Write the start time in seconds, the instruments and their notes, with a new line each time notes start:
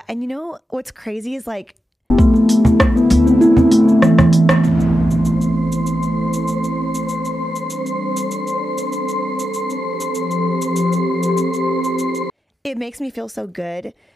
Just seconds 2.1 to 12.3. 2.18 ambient pad D3 A3 E4, steel tongue drum A3, kick, cabasa
2.34 cajon slap, cabasa
2.49 open hi-hat, cabasa
2.65 cajon bass, cabasa
2.80 kick, cross-stick, cabasa
2.96 steel tongue drum B3, cabasa
3.10 upright bass D2, cajon slap, open hi-hat, cabasa
3.27 steel tongue drum C4, cabasa
3.41 steel tongue drum E4, cabasa
3.57 steel tongue drum C4, cajon bass, cabasa
3.72 steel tongue drum A3, open hi-hat, cabasa
3.88 cabasa
4.02 steel tongue drum E3, cross-stick, cabasa
4.18 steel tongue drum E3, cajon bass, cross-stick, cabasa
4.33 open hi-hat, cabasa
4.49 cross-stick, cajon slap, cabasa
4.63 ambient pad A3 E4 A4 C5, synth texture C4 C6, impact, cabasa
4.80 cabasa
5.11 cabasa
5.25 cabasa
5.41 cabasa
5.72 cabasa
5.86 cabasa
6.03 cabasa
6.33 cabasa
6.48 cabasa
6.64 cabasa
6.94 cabasa
7.08 ambient pad G3 D4 A4, cabasa
7.25 cabasa
7.55 cabasa
7.70 cabasa
7.86 cabasa
8.16 cabasa
8.31 cabasa
8.47 cabasa
8.78 cabasa
8.92 cabasa
9.08 cabasa
9.39 cabasa
9.52 ambient pad F3 C4 G4, cabasa
9.70 cabasa
10.00 cabasa
10.15 cabasa
10.31 cabasa
10.61 cabasa
10.76 cabasa
10.92 cabasa
11.23 cabasa
11.37 cabasa
11.54 cabasa
11.84 cabasa
11.98 ambient pad D3 A3 E4 F4, cabasa
12.15 cabasa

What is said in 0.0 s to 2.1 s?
And you know what's crazy is like,